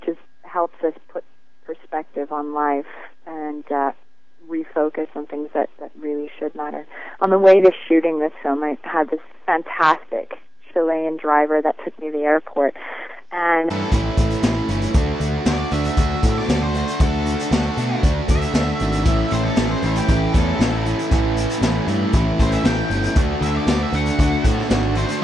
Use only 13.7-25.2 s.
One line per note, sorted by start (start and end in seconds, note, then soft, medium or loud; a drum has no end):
13.70 13.82 G2 medium
13.70 13.91 A2 medium
13.70 13.91 E3 medium
13.70 13.93 A3 medium
13.70 13.92 C#4 medium
13.70 13.93 E4 medium
13.70 13.89 A4 medium
13.91 14.08 A1 medium
13.91 14.43 A2 medium
13.91 14.44 E3 loud
13.91 14.45 A3 medium
13.91 14.44 C#4 loud
13.91 14.45 E4 loud
13.91 kick medium
13.91 closed hi-hat medium
14.17 14.34 A1 medium
14.17 kick medium
14.17 closed hi-hat medium
14.30 closed hi-hat medium
14.43 14.60 A1 medium
14.43 14.68 A2 medium
14.43 14.69 E3 medium
14.43 14.70 A3 medium
14.43 14.70 C#4 medium
14.43 14.70 E4 medium
14.43 snare loud
14.43 closed hi-hat medium
14.69 14.85 G1 medium
14.69 14.93 A2 medium
14.69 14.94 E3 medium
14.69 14.96 A3 medium
14.69 14.94 C#4 medium
14.69 14.94 E4 medium
14.69 closed hi-hat medium
14.82 closed hi-hat medium
14.94 15.11 D2 medium
14.94 15.46 D3 medium
14.94 15.47 A3 medium
14.94 15.47 D4 medium
14.94 15.48 F#4 loud
14.94 kick loud
14.94 closed hi-hat medium
15.20 15.37 D2 medium
15.20 closed hi-hat medium
15.45 15.63 D2 medium
15.45 15.72 D3 medium
15.45 15.73 A3 medium
15.45 15.73 D4 loud
15.45 15.74 F#4 medium
15.45 15.72 D5 medium
15.45 snare loud
15.45 closed hi-hat medium
15.71 15.89 D2 medium
15.71 15.97 D3 medium
15.71 15.99 A3 medium
15.71 15.99 D4 medium
15.71 15.99 F#4 medium
15.71 15.85 E5 medium
15.71 closed hi-hat medium
15.84 16.36 E5 medium
15.84 closed hi-hat medium
15.97 16.14 D2 medium
15.97 16.49 D3 medium
15.97 16.51 A3 loud
15.97 16.49 D4 loud
15.97 16.50 F#4 loud
15.97 kick medium
15.97 closed hi-hat medium
16.23 16.40 A2 medium
16.23 kick medium
16.23 closed hi-hat medium
16.37 16.62 D5 medium
16.37 snare soft
16.49 16.82 D2 medium
16.49 16.74 D3 medium
16.49 16.76 A3 medium
16.49 16.75 D4 medium
16.49 16.76 F#4 loud
16.49 snare loud
16.49 closed hi-hat medium
16.63 17.00 C5 medium
16.75 16.99 D3 medium
16.75 17.01 A3 medium
16.75 17.00 D4 medium
16.75 17.01 F#4 medium
16.75 closed hi-hat medium
16.88 closed hi-hat medium
17.00 17.33 D2 medium
17.00 17.51 D3 loud
17.00 17.52 A3 medium
17.00 17.53 D4 loud
17.00 17.52 F#4 loud
17.00 18.01 A4 loud
17.00 kick loud
17.00 closed hi-hat medium
17.26 closed hi-hat medium
17.40 closed hi-hat medium
17.51 17.68 D2 medium
17.51 17.77 D3 medium
17.51 17.79 A3 medium
17.51 17.78 D4 medium
17.51 17.78 F#4 medium
17.51 snare loud
17.51 closed hi-hat medium
17.77 17.94 B2 medium
17.77 18.02 D3 medium
17.77 18.04 A3 medium
17.77 18.04 D4 medium
17.77 18.04 F#4 medium
17.77 closed hi-hat medium
18.03 18.20 D2 medium
18.03 18.54 D3 loud
18.03 18.55 A3 medium
18.03 18.55 D4 medium
18.03 18.55 F#4 loud
18.03 kick medium
18.03 closed hi-hat medium
18.28 18.45 D2 medium
18.28 19.30 E5 loud
18.28 kick medium
18.28 closed hi-hat medium
18.42 closed hi-hat medium
18.54 18.71 D2 medium
18.54 18.81 D3 medium
18.54 18.82 A3 medium
18.54 18.81 D4 medium
18.54 18.82 F#4 medium
18.54 snare loud
18.54 closed hi-hat medium
18.80 19.05 G#1 medium
18.80 19.05 D3 medium
18.80 19.07 A3 medium
18.80 19.06 D4 medium
18.80 19.06 F#4 medium
18.80 closed hi-hat medium
18.93 closed hi-hat medium
19.05 19.22 A1 medium
19.05 19.57 A2 medium
19.05 19.58 E3 medium
19.05 19.59 A3 loud
19.05 19.59 C#4 loud
19.05 19.59 E4 loud
19.05 20.33 A4 loud
19.05 kick loud
19.05 closed hi-hat medium
19.31 19.49 A1 medium
19.31 19.45 C5 medium
19.31 closed hi-hat medium
19.45 19.70 A4 medium
19.56 19.74 A1 medium
19.56 19.83 A2 medium
19.56 19.84 E3 medium
19.56 19.85 A3 medium
19.56 19.86 C#4 medium
19.56 19.86 E4 medium
19.56 snare loud
19.56 closed hi-hat medium
19.71 19.96 C5 medium
19.83 19.99 A1 medium
19.83 20.09 A2 medium
19.83 20.09 E3 medium
19.83 20.10 A3 medium
19.83 20.10 C#4 medium
19.83 20.11 E4 medium
19.83 closed hi-hat medium
19.96 20.34 G4 medium
19.96 closed hi-hat medium
20.08 20.25 A1 medium
20.08 20.59 A2 medium
20.08 20.60 E3 loud
20.08 20.61 A3 loud
20.08 20.61 C#4 loud
20.08 20.61 E4 loud
20.08 kick medium
20.08 closed hi-hat medium
20.33 20.51 E2 medium
20.33 20.58 A2 medium
20.33 20.59 E3 medium
20.33 20.60 A3 medium
20.33 20.59 C#4 medium
20.33 20.58 E4 medium
20.33 20.61 A4 medium
20.33 20.85 A4 loud
20.33 kick medium
20.33 closed hi-hat medium
20.59 20.93 A1 medium
20.59 20.84 A2 medium
20.59 20.85 E3 medium
20.59 20.86 A3 medium
20.59 20.86 C#4 medium
20.59 20.86 E4 medium
20.59 21.13 A4 medium
20.59 snare loud
20.59 closed hi-hat medium
20.86 21.10 A2 medium
20.86 21.10 E3 medium
20.86 21.12 A3 medium
20.86 21.11 C#4 medium
20.86 21.12 E4 medium
20.86 closed hi-hat medium
20.99 closed hi-hat medium
21.11 21.45 A1 medium
21.11 21.61 A2 medium
21.11 21.62 E3 medium
21.11 21.63 A3 medium
21.11 21.62 C#4 loud
21.11 21.63 E4 loud
21.11 22.39 A4 loud
21.11 kick loud
21.11 closed hi-hat medium
21.37 closed hi-hat medium
21.50 closed hi-hat medium
21.61 21.78 A1 medium
21.61 21.87 A2 medium
21.61 21.88 E3 medium
21.61 21.88 A3 medium
21.61 21.88 C#4 medium
21.61 21.89 E4 loud
21.61 snare loud
21.61 closed hi-hat medium
21.87 22.04 G2 medium
21.87 22.12 A2 medium
21.87 22.13 E3 medium
21.87 22.15 A3 medium
21.87 22.14 C#4 medium
21.87 22.15 E4 medium
21.87 closed hi-hat medium
22.13 22.30 A1 medium
22.13 22.63 A2 loud
22.13 22.64 E3 medium
22.13 22.65 A3 loud
22.13 22.65 C#4 loud
22.13 22.65 E4 loud
22.13 kick medium
22.13 closed hi-hat medium
22.39 22.56 A1 medium
22.39 22.64 A2 medium
22.39 22.64 E3 medium
22.39 22.66 A3 medium
22.39 22.64 C#4 medium
22.39 22.64 E4 medium
22.39 22.67 A4 medium
22.39 22.53 C5 medium
22.39 kick medium
22.39 closed hi-hat medium
22.52 22.65 E5 medium
22.52 closed hi-hat medium
22.64 22.81 A1 medium
22.64 22.89 A2 medium
22.64 22.90 E3 medium
22.64 22.91 A3 loud
22.64 22.90 C#4 medium
22.64 22.91 E4 medium
22.64 23.18 A4 medium
22.64 23.16 G5 medium
22.64 snare loud
22.64 closed hi-hat medium
22.90 23.07 G1 medium
22.90 23.15 A2 medium
22.90 23.16 E3 medium
22.90 23.17 A3 medium
22.90 23.16 C#4 medium
22.90 23.16 E4 medium
22.90 closed hi-hat medium
23.04 closed hi-hat medium
23.16 23.33 D2 loud
23.16 23.68 D3 loud
23.16 23.69 A3 loud
23.16 23.69 D4 loud
23.16 23.70 F#4 loud
23.16 24.44 A4 loud
23.16 kick loud
23.16 closed hi-hat medium
23.41 23.58 D2 medium
23.41 23.57 E5 medium
23.41 closed hi-hat medium
23.57 23.81 D5 loud
23.67 23.84 D2 medium
23.67 23.93 D3 medium
23.67 23.94 A3 medium
23.67 23.94 D4 medium
23.67 23.95 F#4 medium
23.67 snare loud
23.67 closed hi-hat medium
23.83 23.95 E5 medium
23.93 24.10 D2 medium
23.93 24.18 D3 medium
23.93 24.20 A3 medium
23.93 24.19 D4 medium
23.93 24.20 F#4 medium
23.93 24.44 F#5 loud
23.93 closed hi-hat medium
24.06 closed hi-hat medium
24.19 24.35 D2 medium
24.19 24.68 D3 loud
24.19 24.70 A3 loud
24.19 24.70 D4 loud
24.19 24.70 F#4 loud
24.19 kick medium
24.19 closed hi-hat medium
24.44 24.61 A2 medium
24.44 24.68 D3 medium
24.44 24.70 A3 medium
24.44 24.69 D4 medium
24.44 24.69 F#4 medium
24.44 24.71 A4 medium
24.44 kick medium
24.44 closed hi-hat medium
24.58 snare soft
24.70 25.04 G#1 medium
24.70 24.96 D3 loud
24.70 24.97 A3 medium
24.70 24.97 D4 medium
24.70 24.97 F#4 medium
24.70 25.23 A4 medium
24.70 snare loud
24.70 closed hi-hat medium
24.95 25.21 D3 medium
24.95 25.21 A3 medium
24.95 25.22 D4 loud
24.95 25.22 F#4 medium
24.95 25.22 C5 medium
24.95 closed hi-hat medium
25.08 closed hi-hat medium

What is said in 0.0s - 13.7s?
just helps us put perspective on life and uh, refocus on things that, that really should matter. On the way to shooting this film, I had this fantastic Chilean driver that took me to the airport, and